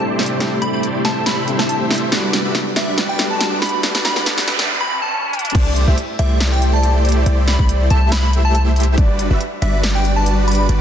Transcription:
Already playing: C3 G3 A3 C4 D4 E4 G4 C5 D5, riser
0.19 snare, closed hi-hat
0.23 closed hi-hat
0.26 closed hi-hat
0.39 G3 A3 C4 D4 E4 G4 C5 D5, snare, closed hi-hat
0.43 E4
0.62 B5, closed hi-hat
0.73 A3 E4 G4 C5 D5 B5
0.83 closed hi-hat
1.05 A3 E4 G4 C5 E5 A5, snare, closed hi-hat
1.26 B5, snare, closed hi-hat
1.46 G3 A3 C4 D4 E4, closed hi-hat
1.59 A5, snare
1.69 A5, closed hi-hat
1.91 snare, closed hi-hat
1.94 closed hi-hat
1.98 closed hi-hat
2.10 G2 G3 A3 B3 D4 F#4 B4 D5, snare, closed hi-hat
2.14 F#4
2.33 snare, closed hi-hat
2.45 G3 D4 F#4 B4 E5
2.55 snare, closed hi-hat
2.76 G3 D4 F#4 B4 D5 E5, snare, closed hi-hat
2.98 snare, closed hi-hat
3.09 G5
3.17 G3 A3 B3 D4 F#4, snare, closed hi-hat
3.31 A5
3.41 snare, closed hi-hat
3.62 B5, snare, closed hi-hat
3.66 closed hi-hat
3.69 closed hi-hat
3.81 G3 A3 B3 D4 F#4 B4 D5, snare, closed hi-hat, noise sweep
3.85 F#4
3.95 snare
4.05 B5, snare, closed hi-hat
4.16 G3 D4 F#4 B4 D5, snare
4.26 snare, closed hi-hat
4.38 snare
4.48 G3 D4 F#4 B4 E5, snare, closed hi-hat
4.59 snare
4.81 B5
5.02 A5
5.33 closed hi-hat
5.39 closed hi-hat
5.45 closed hi-hat
5.50 closed hi-hat
5.55 C2 A3 E4 G4 C5 D5, kick, closed hi-hat, crash
5.76 closed hi-hat
5.88 C2 A3 E4 G4 C5 E5
5.98 closed hi-hat
6.19 C2 A3 E4 G4 C5 D5 E5, closed hi-hat
6.40 snare, closed hi-hat
6.52 G5
6.62 closed hi-hat
6.73 A5
6.83 closed hi-hat
7.05 closed hi-hat
7.09 closed hi-hat
7.12 closed hi-hat
7.26 C2 A3 E4 G4 C5 D5, closed hi-hat
7.48 B5, snare, closed hi-hat
7.59 C2 A3 E4 G4 C5 D5 B5, kick
7.69 closed hi-hat
7.90 C2 A3 E4 G4 C5 E5 A5, closed hi-hat
8.12 B5, snare, closed hi-hat
8.33 closed hi-hat
8.45 A5
8.55 A5, closed hi-hat
8.76 closed hi-hat
8.80 closed hi-hat
8.83 closed hi-hat
8.98 G1 G3 D4 F#4 B4 D5, kick, closed hi-hat
9.19 closed hi-hat
9.30 G1 G3 D4 F#4 B4 E5
9.41 closed hi-hat
9.62 G1 G3 D4 F#4 B4 D5 E5, closed hi-hat
9.83 snare, closed hi-hat
9.95 G5
10.05 closed hi-hat
10.16 A5
10.26 closed hi-hat
10.48 B5, closed hi-hat
10.52 closed hi-hat
10.55 closed hi-hat
10.69 G1 G3 D4 F#4 B4 D5, closed hi-hat

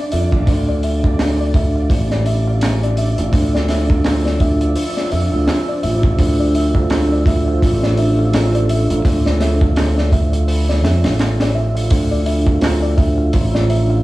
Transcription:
Already playing: D4 D5
0.12 F2 E5, open hi-hat
0.32 A1 F5, kick
0.47 D2 D4 F4 C5 E6, kick, open hi-hat
0.69 D5
0.83 E5, open hi-hat
1.04 F5, kick
1.19 C5, snare, open hi-hat, darbuka tek
1.40 D5
1.54 E5, kick, open hi-hat
1.76 F5
1.90 A1 C5, kick, open hi-hat
2.11 D5, snare
2.26 E5, open hi-hat
2.47 F5
2.61 C5, snare, open hi-hat, darbuka tek
2.83 D5, closed hi-hat
2.97 E5, open hi-hat
3.18 A1 F5, closed hi-hat
3.33 D2 C5, kick, open hi-hat
3.54 D5, snare
3.69 E5, snare, open hi-hat
3.90 F5, kick
4.04 C5, snare, open hi-hat, darbuka tek
4.25 D5, snare
4.40 E5, kick, open hi-hat
4.61 F5, closed hi-hat
4.75 C5, open hi-hat
4.97 D5, snare
5.12 F2 E5, open hi-hat
5.32 D2 F5
5.48 C5, snare, open hi-hat, darbuka tek
5.68 D5
5.83 A1 E5, open hi-hat
6.03 F5, kick
6.18 D2 A4 C5, kick, open hi-hat
6.40 D5
6.55 E5, open hi-hat
6.75 F5, kick
6.90 C5, snare, open hi-hat, darbuka tek
7.12 D5
7.26 E5, kick, open hi-hat
7.48 F5
7.62 A1 C5, kick, open hi-hat
7.83 D5, snare
7.97 E5, open hi-hat
8.19 F5
8.33 C5, snare, open hi-hat, darbuka tek
8.55 D5, closed hi-hat
8.69 E5, open hi-hat
8.90 A1 F5, closed hi-hat
9.05 D2 C5, kick, open hi-hat
9.26 D5, snare
9.41 E5, snare, open hi-hat
9.61 F5, kick
9.76 C5, snare, open hi-hat, darbuka tek
9.97 D5, snare
10.12 E5, kick, open hi-hat
10.33 F5, closed hi-hat
10.48 C5, open hi-hat
10.69 D5, snare
10.84 F2 E5, snare, open hi-hat
11.04 A1 F5, snare, open hi-hat
11.19 C5, snare, open hi-hat, darbuka tek
11.40 D5, snare, open hi-hat
11.55 E5
11.75 F5, open hi-hat
11.90 D2 D4 F4 C5 E6, kick, open hi-hat
12.11 D5
12.26 E5, open hi-hat
12.47 F5, kick
12.61 C5, snare, open hi-hat, darbuka tek
12.82 D5
12.97 E5, kick, open hi-hat
13.18 F5
13.33 A1 C5, kick, open hi-hat
13.54 D5, snare
13.70 E5, open hi-hat
13.90 F5

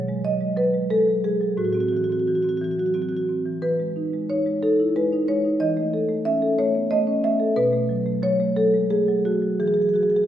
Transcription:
Already playing: B2 F#3 C#5
0.08 G#3
0.25 F#3 D#5
0.41 G#3
0.57 F#3 B4
0.74 G#3
0.90 G#3 A4
1.07 F#3
1.24 G#3 G#4
1.41 F#3
1.57 A2 F#4
1.65 F#4
1.73 C4 F#4
1.80 F#4
1.89 E3 F#4
1.97 F#4
2.04 F#4
2.10 C4 F#4
2.19 F#4
2.27 E3 F#4
2.35 F#4
2.43 C4 F#4
2.49 F#4
2.57 E3 F#4
2.64 F#4
2.71 F#4
2.78 F#3 F#4
2.86 F#4
2.94 C4 F#4
3.02 F#4
3.09 E3 F#4
3.17 F#4
3.29 C4
3.45 E3
3.62 E3 B4
3.80 G#3
3.96 D#4
4.13 G#3
4.30 D#4 C#5
4.46 G#3
4.62 D#4 A4
4.80 E4
4.96 G#3 B4
5.13 D#4
5.28 G#3 C#5
5.45 D#4
5.60 E3 D#5
5.77 A3
5.94 A4
6.09 A3
6.25 C#4 E5
6.42 A4
6.58 A3 C#5
6.75 B3
6.91 A3 D#5
7.07 C#4
7.24 A3 E5
7.40 A4
7.56 B2 B4
7.73 A3
7.89 F#3
8.06 A3
8.23 F#3 C#5
8.40 A3
8.57 F#3 A4
8.74 G#3
8.90 A3 G#4
9.08 F#3
9.25 A3 F#4
9.42 F#3
9.60 E3 G#4
9.67 G#4
9.74 F#3 G#4
9.82 G#4
9.89 G#4
9.94 F#4 G#4
10.03 G#4
10.10 F#3 G#4
10.16 G#4
10.24 G#4

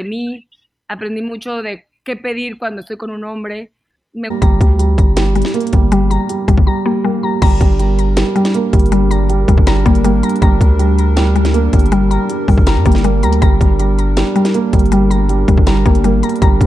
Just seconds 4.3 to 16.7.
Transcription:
Already playing: G3 A#3 A#5
4.41 G1 G3 A#5, kick, closed hi-hat
4.61 D2 G3, kick, closed hi-hat
4.79 G3, closed hi-hat
4.98 G1, kick, closed hi-hat
5.16 G3, snare, closed hi-hat
5.35 G3, closed hi-hat
5.42 snare, closed hi-hat
5.48 closed hi-hat
5.54 A#3, closed hi-hat
5.60 closed hi-hat
5.67 closed hi-hat
5.73 G1 G3, kick, closed hi-hat
5.92 G3, closed hi-hat
6.10 G3 A#5, closed hi-hat
6.29 G3, closed hi-hat
6.48 G1 G3, kick, closed hi-hat
6.57 G1, kick
6.67 G3 A#5
6.86 G3 A#3
7.04 G3 A#3
7.23 G3 A#5
7.42 G1 G3 D4 A#4 A#5, kick, closed hi-hat, crash
7.60 G1 G3, kick, closed hi-hat
7.79 G3, closed hi-hat
7.99 closed hi-hat
8.17 G3, snare, closed hi-hat
8.35 G3, closed hi-hat
8.45 snare, closed hi-hat
8.54 A#3, closed hi-hat
8.73 G1 G3, kick, closed hi-hat
8.79 closed hi-hat
8.86 closed hi-hat
8.92 G3, closed hi-hat
9.10 G3 A#5, closed hi-hat
9.30 G3, closed hi-hat
9.48 F1 G3, kick, closed hi-hat
9.58 G1, kick
9.67 G3 A#5, snare, closed hi-hat
9.85 G1 G3 A#3, kick, closed hi-hat
9.95 closed hi-hat
10.04 G3 A#3, closed hi-hat
10.14 G#1
10.23 G3 A#5, closed hi-hat
10.29 closed hi-hat
10.36 closed hi-hat
10.42 G1 G3 A#5, kick, closed hi-hat
10.61 D2 G3, kick, closed hi-hat
10.79 G3, closed hi-hat
10.98 closed hi-hat
11.16 G3, snare, closed hi-hat
11.35 G3, closed hi-hat
11.45 snare, closed hi-hat
11.54 A#3, closed hi-hat
11.73 G1 G3, kick, closed hi-hat
11.79 closed hi-hat
11.86 closed hi-hat
11.92 G3, closed hi-hat
12.10 G3 A#5, closed hi-hat
12.29 G3, closed hi-hat
12.48 G1 G3, kick, open hi-hat
12.58 G1, kick
12.67 G3 A#5, snare, closed hi-hat
12.76 G2
12.86 G1 G3 A#3, kick, closed hi-hat
12.92 snare, closed hi-hat
12.98 closed hi-hat
13.04 G3 A#3, closed hi-hat
13.23 D2 G3 A#5, closed hi-hat, open hi-hat
13.32 closed hi-hat
13.41 G1 G3 D4 A#5, kick, closed hi-hat
13.60 G1 G3, kick, closed hi-hat
13.79 G3, closed hi-hat
13.99 closed hi-hat
14.17 G3, snare, closed hi-hat
14.35 G3, closed hi-hat
14.45 snare, closed hi-hat
14.54 A#3, closed hi-hat
14.73 G1 G3, kick, closed hi-hat
14.79 closed hi-hat
14.86 closed hi-hat
14.92 G3, closed hi-hat
15.10 G3 A#5, closed hi-hat
15.29 G3, closed hi-hat
15.48 F1 G3, kick, closed hi-hat
15.58 G1, kick
15.67 G3 A#5, snare, closed hi-hat
15.85 G1 G3 A#3, kick, closed hi-hat
15.95 closed hi-hat
16.04 G3 A#3, closed hi-hat
16.14 G#1
16.23 G3 A#5, closed hi-hat
16.29 closed hi-hat
16.36 closed hi-hat
16.42 G1 G3 A#4 A#5, kick, closed hi-hat
16.61 D2 G3, kick, closed hi-hat

